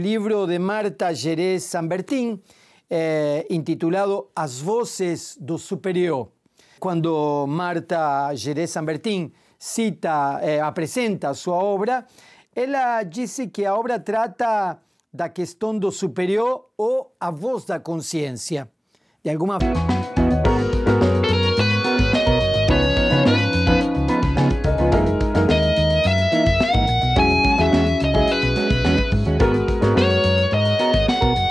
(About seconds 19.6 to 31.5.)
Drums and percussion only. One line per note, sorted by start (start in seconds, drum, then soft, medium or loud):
19.60 kick medium
19.60 closed hi-hat medium
19.75 snare soft
19.75 closed hi-hat medium
19.89 snare loud
20.03 closed hi-hat medium
20.16 kick medium
20.16 closed hi-hat medium
20.31 closed hi-hat soft
20.45 kick loud
20.45 crash medium
20.59 closed hi-hat soft
20.73 kick medium
20.73 closed hi-hat medium
20.87 snare soft
20.87 closed hi-hat medium
21.01 snare loud
21.15 closed hi-hat soft
21.29 closed hi-hat medium
21.43 closed hi-hat medium
21.57 closed hi-hat medium
21.71 closed hi-hat medium
21.84 closed hi-hat medium
21.99 kick loud
21.99 snare soft
21.99 closed hi-hat medium
22.13 snare loud
22.27 kick medium
22.27 closed hi-hat medium
22.41 closed hi-hat medium
22.54 closed hi-hat soft
22.68 kick loud
22.68 closed hi-hat medium
22.82 closed hi-hat soft
22.97 kick loud
22.97 closed hi-hat medium
23.11 snare soft
23.11 closed hi-hat medium
23.26 snare medium
23.39 closed hi-hat soft
23.53 closed hi-hat medium
23.67 kick loud
23.67 closed hi-hat medium
23.81 closed hi-hat medium
23.95 closed hi-hat medium
24.08 closed hi-hat medium
24.23 kick medium
24.23 snare soft
24.23 closed hi-hat medium
24.37 snare loud
24.50 kick medium
24.50 closed hi-hat medium
24.64 kick medium
24.64 closed hi-hat medium
24.78 closed hi-hat soft
24.92 kick loud
24.92 closed hi-hat medium
25.06 closed hi-hat soft
25.20 kick medium
25.20 closed hi-hat medium
25.35 snare soft
25.35 closed hi-hat medium
25.49 snare loud
25.63 closed hi-hat soft
25.76 closed hi-hat medium
25.90 closed hi-hat medium
26.04 closed hi-hat medium
26.18 closed hi-hat medium
26.32 closed hi-hat medium
26.46 kick medium
26.46 snare soft
26.46 closed hi-hat medium
26.61 snare loud
26.73 kick loud
26.73 closed hi-hat soft
26.87 closed hi-hat medium
27.02 closed hi-hat soft
27.16 kick loud
27.16 closed hi-hat medium
27.30 closed hi-hat soft
27.44 kick medium
27.44 closed hi-hat medium
27.58 snare soft
27.58 closed hi-hat medium
27.73 snare loud
27.87 closed hi-hat soft
28.00 closed hi-hat medium
28.14 kick loud
28.14 closed hi-hat medium
28.28 closed hi-hat medium
28.42 closed hi-hat medium
28.56 closed hi-hat medium
28.70 kick medium
28.70 snare soft
28.70 closed hi-hat medium
28.85 snare loud
28.98 kick medium
28.98 closed hi-hat medium
29.11 kick medium
29.11 open hi-hat medium
29.25 closed hi-hat soft
29.40 kick loud
29.40 closed hi-hat medium
29.54 closed hi-hat soft
29.68 kick medium
29.68 closed hi-hat medium
29.82 snare soft
29.82 closed hi-hat medium
29.97 snare loud
30.10 closed hi-hat medium
30.24 closed hi-hat medium
30.38 closed hi-hat medium
30.51 closed hi-hat medium
30.65 closed hi-hat medium
30.79 closed hi-hat medium
30.94 kick medium
30.94 snare soft
30.94 closed hi-hat medium
31.08 snare loud
31.22 kick medium
31.22 closed hi-hat medium
31.36 closed hi-hat medium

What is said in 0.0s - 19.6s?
livro de Marta Jerez Sambertin, eh, intitulado As Vozes do Superior. Quando Marta Jerez Sambertin cita, apresenta sua obra, ela disse que a obra trata da questão superior ou a voz da consciência. De alguma